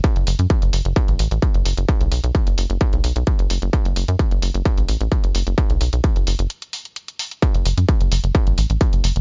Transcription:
<<
  \new Staff \with { instrumentName = "Analog synth bass" } { \clef bass \time 4/4 \key fis \minor \tempo 4 = 130 r16 fis,,16 fis,,16 fis,16 r16 fis,,16 fis,,16 fis,,16 r16 a,,16 a,,16 a,,16 r16 fis,,16 fis,,16 fis,,16 | r16 b,,16 b,,16 b,,16 r16 fis,,16 fis,,16 fis,,16 r16 b,,16 b,,16 b,,16 r16 fis,,16 fis,,16 fis,,16 | r16 fis,,16 fis,,16 fis,16 r16 fis,,16 fis,,16 fis,,16 r16 a,,16 a,,16 a,,16 r16 fis,,16 fis,,16 fis,,16 | r16 b,,16 b,,16 b,,16 r16 fis,,16 fis,,16 fis,,16 r2 |
r16 fis,,16 fis,,16 fis,16 r16 fis,,16 fis,,16 fis,,16 r16 a,,16 a,,16 a,,16 r16 fis,,16 fis,,16 fis,,16 | }
  \new DrumStaff \with { instrumentName = "Drums" } \drummode { \time 4/4 <hh bd>16 hh16 hho16 hh16 <hh bd>16 hh16 hho16 hh16 <hh bd>16 hh16 hho16 hh16 <hh bd>16 hh16 hho16 hh16 | <hh bd>16 hh16 hho16 hh16 <hh bd>16 hh16 hho16 hh16 <hh bd>16 hh16 hho16 hh16 <hh bd>16 hh16 hho16 hh16 | <hh bd>16 hh16 hho16 hh16 <hh bd>16 hh16 hho16 hh16 <hh bd>16 hh16 hho16 hh16 <hh bd>16 hh16 hho16 hh16 | <hh bd>16 hh16 hho16 hh16 <hh bd>16 hh16 hho16 hh16 hh16 hh16 hho16 hh16 hh16 hh16 hho16 hh16 |
<hh bd>16 hh16 hho16 hh16 <hh bd>16 hh16 hho16 hh16 <hh bd>16 hh16 hho16 hh16 <hh bd>16 hh16 hho16 hh16 | }
>>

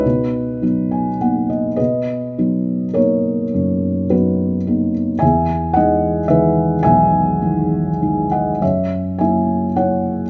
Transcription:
<<
  \new Staff \with { instrumentName = "Felt piano" } { \time 3/4 \key b \major \tempo 4 = 105 << { r4. gis''8 fis''8 dis''8 | r2. | r2. | r2. |
r2. | r2. | } \\ { <dis' fis' b'>2 r4 | <b' dis''>2 <ais' cis''>4~ | <ais' cis''>4 <fis' b'>4. r8 | <e'' gis''>4 <dis'' fis''>4 <b' e''>4 |
<e'' gis''>2~ <e'' gis''>8 <dis'' fis''>8 | <cis'' e''>4 <e'' gis''>4 <cis'' fis''>4 | } >> }
  \new Staff \with { instrumentName = "Felt piano" } { \time 3/4 \key b \major b,4 <fis b dis'>4 <ais b dis'>4 | b,4 <fis b dis'>4 <ais b dis'>4 | fis,4 <fis b dis'>4 <ais b dis'>4 | e,4 <e gis dis'>4 <dis e gis>4 |
b,,4 <dis e gis>4 <e gis dis'>4 | fis,4 <fis ais e'>4 <fis ais e'>4 | }
>>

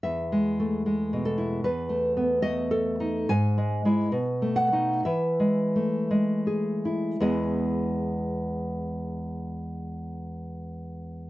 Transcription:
\new Staff \with { instrumentName = "Nylon-string guitar" } { \time 2/4 \key e \major \tempo 4 = 60 << { e''4. a'8 | b'4 dis''4 | gis''4. fis''8 | e''4. r8 |
<e, gis b e' gis'>2~ | <e, gis b e' gis'>2 | } \\ { \tuplet 3/2 { e,8 gis8 a8 gis8 b,8 e'8 } | \tuplet 3/2 { e,8 a8 b8 a8 a'8 dis'8 } | \tuplet 3/2 { gis,8 gis8 <gis e'>8 b,8 a8 <a dis'>8 } | \tuplet 3/2 { e8 gis8 a8 gis8 gis'8 e'8 } |
r2 | r2 | } >> }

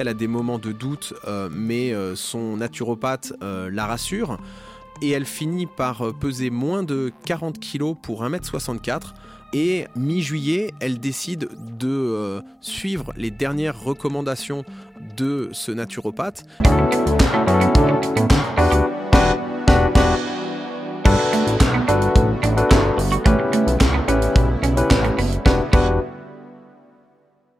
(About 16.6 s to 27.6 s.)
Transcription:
<<
  \new Staff \with { instrumentName = "Tine electric piano" } { \time 4/4 \key e \dorian \tempo 4 = 109 <cis' e' fis' gis' a'>8. r8 <cis' e' fis' a'>16 <cis' e' fis' gis' a'>4~ <cis' e' fis' gis' a'>16 r8. <d' fis' g' b'>8 | r8 <d' fis' g' b'>8 r8 <d' fis' g' b' b''>8 <d' fis' g' b' b''>8 r4. | <d' fis' a' b'>4 r8 <d' fis' a' b'>8. r8 <d' fis' a' b'>8. r8 | <cis' e' g' b'>4 r8 <cis' e' g' b'>8. r8 <cis' e' g' b'>8. r8 |
<d' fis' g' b'>16 r16 <d' fis' g' b'>8 r2. | }
  \new Staff \with { instrumentName = "Analog polysynth" } { \time 4/4 \key e \dorian r16 <b b'>16 r16 <a a'>16 r8 <b b'>16 r16 <a a'>8 r4. | r1 | r1 | r1 |
r1 | }
  \new Staff \with { instrumentName = "Clean electric guitar" } { \time 4/4 \key e \dorian d'16 r16 b16 r8 a16 r16 b16 r16 cis'16 r16 b16 r8 d'16 g'16 | r1 | g16 r16 a16 r8 b16 d'16 r8. d'16 r16 e'16 r8 fis'16 | a16 r16 a16 r8 b16 cis'16 r8. cis'16 r8 a16 b16 r16 |
b8 b8 r2. | }
  \new Staff \with { instrumentName = "Analog synth pad" } { \time 4/4 \key e \dorian << { <d e'>2.~ <d e'>8 <e fis'>8~ | <e fis'>1 | <d fis'>1 | <cis e'>1 |
<d g b e' fis'>8 r2. r8 | } \\ { <fis a cis'>2.~ <fis a cis'>8 <g b d'>8~ | <g b d'>1 | <g a b>1~ | <g a b>1 |
r1 | } >> }
  \new Staff \with { instrumentName = "Analog synth bass" } { \clef bass \time 4/4 \key e \dorian d,8 r16 d,8 r16 fis,8 d8 r16 a,16 d16 r16 e,16 d,16 | r8 e,,8 r8 e,,8 e,,8 r4. | g,,16 r8 a,,16 b,,8 g,,8 a,,8 a,,8 g,,8 g,,8 | a,,16 r8 b,,16 cis,8 a,,8 b,,8 b,,8 a,,8 fis,,8 |
e,,16 r16 e,,8 r2. | }
  \new DrumStaff \with { instrumentName = "Drums" } \drummode { \time 4/4 <hh bd>8 hh16 hh16 <hc hh bd sn>8 hh16 hh16 <hh bd>8 hh16 hh16 <hc hh bd sn>16 hh16 hho16 hh16 | r8 <cymc bd sn>8 r8 <bd sn>8 <cymc bd sn>4 r4 | <cymc bd>8 hh16 hh16 <hc hh bd sn>8 hh16 hh16 <hh bd>8 hh16 hh16 <hc hh bd sn>8 hho16 hh16 | <hh bd>8 hh16 hh16 <hc hh bd sn>8 hh16 hh16 <hh bd>8 hh16 hh16 <hc hh bd sn>16 hh16 hho16 hh16 |
<bd sn>8 <cymc bd>8 r4 r4 r4 | }
>>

